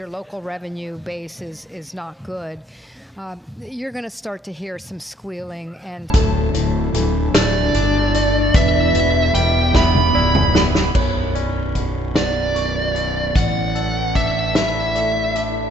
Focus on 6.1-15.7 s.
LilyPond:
<<
  \new Staff \with { instrumentName = "Lead electric guitar" } { \time 6/8 \key b \minor \tempo 4. = 50 r4. d''4. | e''4 g''8 b''4 r8 | r4. d''4. | fis''4 e''8 e''4 r8 | }
  \new Staff \with { instrumentName = "Felt piano" } { \time 6/8 \key b \minor a'4 a'4 r8 d''8 | b'8 b'4 e''8 d''4 | cis''8 d''4 d''8 cis'''4 | r4 d''4 d''8 e''8 | }
  \new Staff \with { instrumentName = "Ambient pad" } { \time 6/8 \key b \minor <d d' e' fis' a'>2. | <b g'>2. | <b b'>2. | <e' a'>2. | }
  \new Staff \with { instrumentName = "Clean electric guitar" } { \clef bass \time 6/8 \key b \minor d,8 a,8 e8 a8 d'8 a8 | e,8 b,8 g8 b8 e'8 b8 | b,,8 cis'8 b,8 fis8 fis,8 b,8 | a,8 a'8 d'8 e'8 a8 d'8 | }
  \new Staff \with { instrumentName = "Fingered electric bass" } { \clef bass \time 6/8 \key b \minor d,,8 d,,8 d,,8 d,,8 g,,4 | e,,8 e,,8 e,,8 e,,8 cis,,4 | b,,,2. | a,,2. | }
  \new DrumStaff \with { instrumentName = "Drums" } \drummode { \time 6/8 <hh bd>8 hh8 hh8 <hh sn>8 hh8 hh8 | <hh bd>8 hh8 hh8 <bd sn>16 tommh8 toml16 sn16 sn16 | <cymc bd>8 hh8 <hh bd>8 <hh sn>8 hh8 hh8 | <hh bd>8 hh8 <hh bd>8 <hh sn>8 hh8 hh8 | }
>>